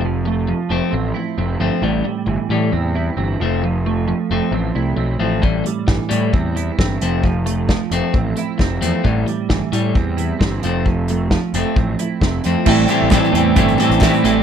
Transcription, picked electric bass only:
X:1
M:4/4
L:1/16
Q:1/4=133
K:Am
V:1 name="Picked electric bass" clef=bass
F,,,6 F,,, z A,,,2 z2 F,,,2 G,,, z | A,,,2 z2 G,,, z A,,2 E,,4 G,,,2 F,,,2- | F,,,6 F,,, z A,,,2 C,,2 B,,,2 A,,,2 | A,,,2 z2 G,,, z A,,2 E,,4 G,,,2 F,,,2- |
F,,,6 F,,, z A,,,2 z2 F,,,2 E,, z | A,,,2 z2 G,,, z A,,2 E,,4 G,,,2 F,,,2- | F,,,6 F,,, z A,,,2 z2 F,,,2 F,, z | A,,,2 z A,,,2 z E,,2 G,,,2 z A,,,2 z A,,,2 |]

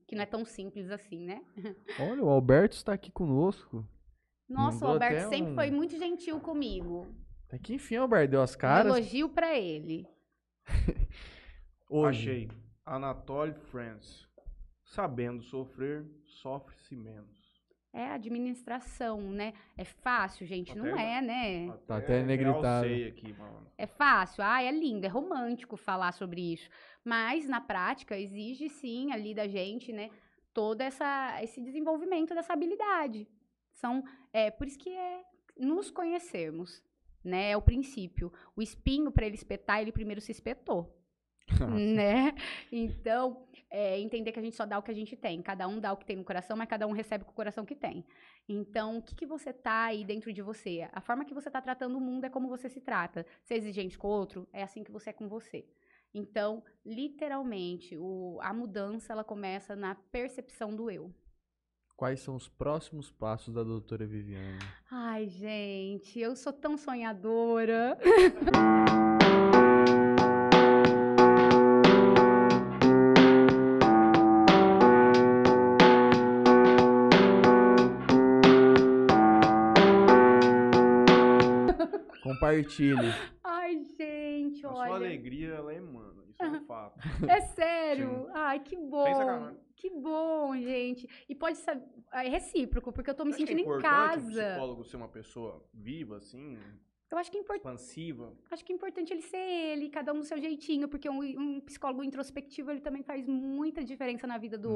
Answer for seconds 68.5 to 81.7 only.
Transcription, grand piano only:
X:1
M:4/4
L:1/8
Q:"Swing 16ths" 1/4=91
K:Ador
V:1 name="Grand piano" clef=bass
A,, A,, G, B,,2 B,, B,,2 | B,, B,, G, B,, z C, C,2 | A,, A,, G, B,,2 B,, B,,2 | B,, B,, G, B,, z C, C,2 |
A,, A,, G, B,,2 B,, B,,2 |]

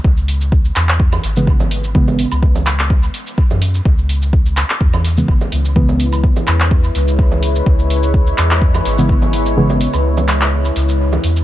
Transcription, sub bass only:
X:1
M:4/4
L:1/16
Q:"Swing 16ths" 1/4=126
K:C#m
V:1 name="Sub bass" clef=bass
C,,6 E,,4 G,,,6- | G,,,3 C,,6- C,, z3 F,,3 | C,,6- C,, z E,,4 G,,, z C,,2- | C,,4- C,, z E,,4 C,,6 |
C,,6 E,,4 G,,,6- | G,,,3 C,,6- C,, C,,4 E,, z |]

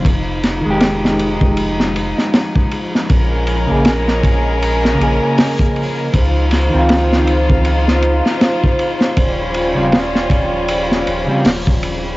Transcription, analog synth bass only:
X:1
M:4/4
L:1/16
Q:"Swing 16ths" 1/4=79
K:Fm
V:1 name="Analog synth bass" clef=bass
F,,,3 F,,,8 z4 z | B,,,3 B,,,6- B,,, B,,, z4 z | D,,3 D,,8 z4 z | E,,,3 E,,,6- E,,, E,,, z E,,,4 |]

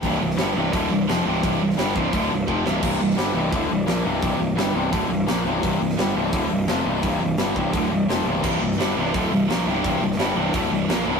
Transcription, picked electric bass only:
X:1
M:4/4
L:1/8
Q:1/4=171
K:Dblyd
V:1 name="Picked electric bass" clef=bass
C,,, C,,, G,,, C,,, =D,,, C,,, F,,, C,,, | C,,, C,,, G,,, C,,, =D,,, C,,, F,,, C,,, | C,,, C,,, G,,, C,,, =D,,, C,,, B,,, C,,, | C,,, C,,, G,,, C,,, =D,,, C,,, B,,, C,,, |
C,,, C,,, G,,, C,,, =D,,, C,,, F,,, C,,, | C,,, C,,, G,,, C,,, =D,,, C,,, F,,, C,,, | C,,, C,,, G,,, C,,, =D,,, C,,, B,,, C,,, | C,,, C,,, G,,, C,,, =D,,, C,,, B,,, C,,, |]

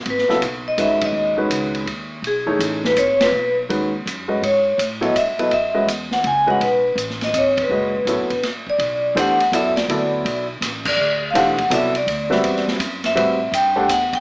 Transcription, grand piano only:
X:1
M:3/4
L:1/8
Q:"Swing" 1/4=165
K:G#phr
V:1 name="Grand piano"
z [C,F,B,EA] z2 [D,G,CFB]2- | [D,G,CFB] [D,G,CFB]3 z2 | z [E,A,DGc]3 z2 | z2 [D,G,CFB] z2 [G,CFBd] |
z3 [F,B,EAc] z [F,B,EAB] | z [G,CFBd] z3 [G,CFBd] | z6 | [G,CFBd] z [F,B,EAc] z3 |
[K:Bphr] z2 [E,A,DGc] z [F,B,EAd] z | [F,B,EAd]3 z3 | z2 [E,A,DGc] z [F,B,EAd] z | z [G,CFBe]3 z2 |
[G,CFBe] z2 [A,DGcf] z2 |]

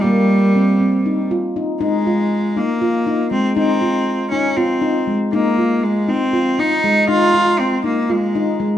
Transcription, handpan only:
X:1
M:7/8
L:1/8
Q:1/4=119
K:Fm
V:1 name="Handpan"
B,2 C C E F E | E F2 E F E A, | E F2 E F E A, | E F2 E F E A, |
E F2 E F E A, |]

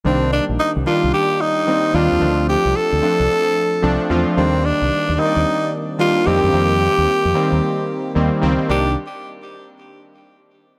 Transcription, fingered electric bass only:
X:1
M:4/4
L:1/16
Q:"Swing 16ths" 1/4=111
K:Cdor
V:1 name="Fingered electric bass" clef=bass
C,,3 B,,, z C,, z C,, z6 E,, E,, | D,,3 C,, z D,, z C,, z4 C,, z =E,, z | E,,3 C,, z E,, z E,, z6 F,, ^F,, | F,,3 E,, z F,, z E,, z4 E,, z _D,, z |
C,,2 z12 z2 |]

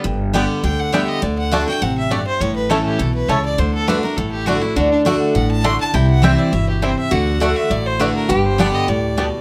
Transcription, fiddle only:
X:1
M:4/4
L:1/16
Q:1/4=204
K:G
V:1 name="Fiddle"
z8 g2 f2 e2 _e2 | d2 f2 a2 g2 f2 e2 d2 c2 | ^c2 B2 A2 G2 A2 B2 c2 d2 | c2 A2 B2 _B2 A2 G2 F2 E2 |
F2 D2 z4 f2 a2 c'2 a2 | g2 f2 e2 d2 e2 G2 c2 e2 | f6 e2 d2 c2 B2 _B2 | B2 c2 d2 _e2 d6- d z |]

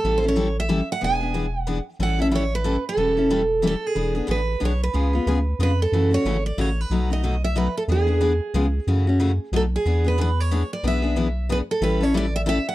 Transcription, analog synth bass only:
X:1
M:3/4
L:1/8
Q:"Swing" 1/4=183
K:Emix
V:1 name="Analog synth bass" clef=bass
A,,,6 | E,,,6 | A,,,6 | E,,,6 |
E,,,2 A,,,2 B,,,2 | C,,2 D,,2 ^E,,2 | F,,2 G,,,2 A,,,2 | B,,,6 |
E,,4 C,,2 | F,,4 B,,,2 | E,,6 | B,,,6 |
A,,,6 |]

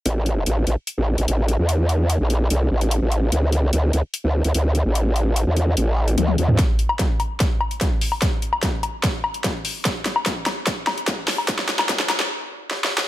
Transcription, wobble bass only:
X:1
M:4/4
L:1/16
Q:1/4=147
K:Aphr
V:1 name="Wobble bass" clef=bass
A,,,4 A,,,2 A,,, z2 A,,,2 A,,, A,,,3 E,,- | E,,4- E,, B,,,3 C,,2 A,,,3 A,,,3 | D,,4 D,,2 D,, z2 D,,2 D,, D,,3 A,,,- | A,,,4- A,,, E,,3 A,,,4 D,,2 E,,2 |
z16 | z16 | z16 | z16 |]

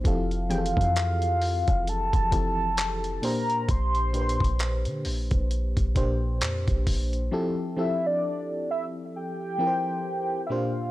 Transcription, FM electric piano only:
X:1
M:4/4
L:1/16
Q:"Swing 16ths" 1/4=66
K:F
V:1 name="FM electric piano"
[F,CEGA]2 [E,F,CG_A=A]4- [E,F,CG_A=A] z3 [F,CEGA]4 [B,,B,DGc]2- | [B,,B,DGc]2 [B,,B,DG=Bc]4- [_B,,B,DG=Bc] z3 [_B,,B,DGc]4 z2 | [F,CEGA]2 [F,CEGA]4- [F,CEGA] z3 [F,CEGBc]4 [B,,B,DGc]2 |]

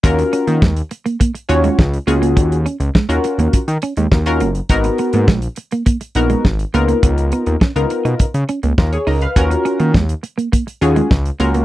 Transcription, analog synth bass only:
X:1
M:4/4
L:1/16
Q:1/4=103
K:Ebm
V:1 name="Analog synth bass" clef=bass
E,,2 z E, E,,2 z4 E,,2 D,,2 D,,2 | E,,3 D,, z E,, z E,, E, E, z E,, E,,2 G,,,2 | A,,,2 z A,, B,,,2 z4 B,,,2 A,,,2 D,,2 | D,,3 E,, z D,, z C, D, D, z D,, E,,2 D,,2 |
E,,2 z E, E,,2 z4 E,,2 D,,2 D,,2 |]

